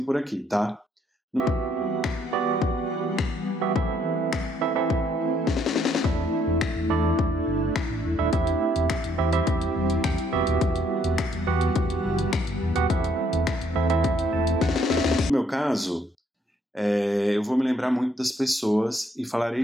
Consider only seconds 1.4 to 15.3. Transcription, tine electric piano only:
Already playing: B3 F#4 G4 E5
2.33 B3 F#4 G4 D5
3.61 B3 F#4 G4 E5
3.76 E3 C4 E4 A4 E5
4.61 E3 C4 E4 A4 E5
4.75 E3 C4 E4 A4 E5
6.04 D4 E4 A4 E5
6.90 D4 E4 A4 D5
8.18 D4 E4 A4 E5
8.33 C4 E4 G4 E5
9.18 C4 E4 G4 E5
9.33 C4 E4 G4 E5
10.04 G5
10.32 B3 F#4 G4 E5
11.47 B3 F#4 G4 F#5
12.75 B3 F#4 G4 F#5
12.90 C4 E4 A4 E5
13.75 C4 E4 A4 E5
13.90 C4 E4 A4 E5
14.33 A5
14.62 F#5
14.90 E5
15.18 D4 E4 A4

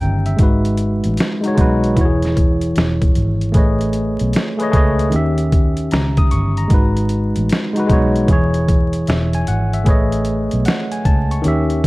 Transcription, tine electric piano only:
Already playing: D#3 C#4 G4 E5 A#5
0.00 G5
0.26 E5
0.36 G#3 D#4
0.41 F#4 B4
1.41 G#3 D#4
1.46 F#4 C#5
1.55 G#3 D#4
1.59 F#4 B4
1.95 E3 E4
1.99 F#4 C#5
2.05 G#4
3.52 A3 G#4 B4
3.57 C#5 D#5
4.57 A3 G#4 B4
4.62 C#5 D#5
4.70 A3 G#4 B4
4.75 C#5 D#5
5.10 D#3 C#4
5.14 G4 E5
5.92 A#5
6.18 D#6
6.31 C#6
6.58 A#5
6.68 G#3 D#4 F#4
6.74 B4
7.73 G#3 D#4
7.77 F#4 B4
7.87 G#3 D#4
7.91 F#4 C#5
8.26 E3 E4
8.31 G#4 C#5
9.08 E5
9.35 G#5
9.48 F#5
9.74 E5
9.84 A3 G#4 B4
9.89 C#5 D#5
10.66 F#5
10.92 G#5
11.05 A5
11.31 C#6
11.41 D#3 C#4
11.46 G4 E5

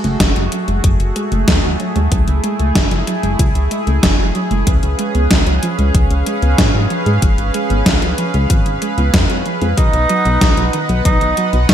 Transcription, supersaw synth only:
Already playing: A3 F#4 G#4
2.12 E4
4.67 C#4 B4 F5
9.78 B3 D#5 F#5

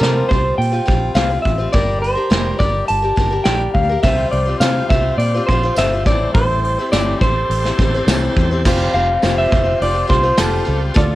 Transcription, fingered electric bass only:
0.01 C3
0.30 C2
0.58 A#2
0.88 A#1
1.15 C2
1.45 A1
1.73 G1
2.30 F1
2.60 G1
2.90 G1
3.17 G1
3.46 A#1
3.75 D2
4.03 C2
4.32 C2
4.60 C3
4.90 C2
5.17 A#2
5.49 A#1
5.77 G1
6.05 A1
6.34 A1
6.92 G1
7.21 A1
7.50 A1
7.79 A1
8.07 C2
8.37 E2
8.65 F1
8.94 F1
9.23 F1
9.52 F1
9.81 F1
10.10 C2
10.39 F1
10.68 C#2
10.96 D2

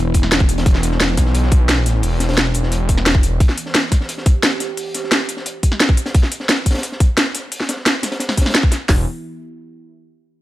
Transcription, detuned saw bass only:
Already playing: E1
0.32 E1
0.66 E1
1.00 E1
1.17 B1
1.77 A#1
2.03 E1
2.37 E1
2.55 E1
8.89 E1

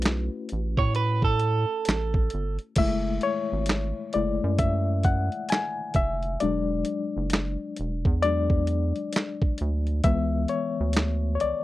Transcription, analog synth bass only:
Already playing: B1
0.52 A1
0.79 A2
1.88 A1
2.34 G1
2.78 F#1
3.53 G#1
4.16 F#1
4.44 F#2
5.96 F1
6.43 E1
7.17 F#1
7.80 E1
8.06 E2
9.61 D2
10.05 C#2
10.80 D2
11.43 C#2

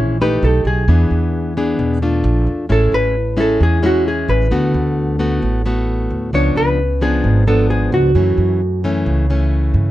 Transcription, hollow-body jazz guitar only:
Already playing: C#5
0.22 B4
0.44 A4
0.67 G#4
2.72 A4
2.94 B4
3.40 A4
3.63 G#4
3.86 F#4
4.08 G#4
4.29 B4
6.35 C#5
6.57 B4
7.02 G#4
7.48 A4
7.70 G#4
7.94 F#4

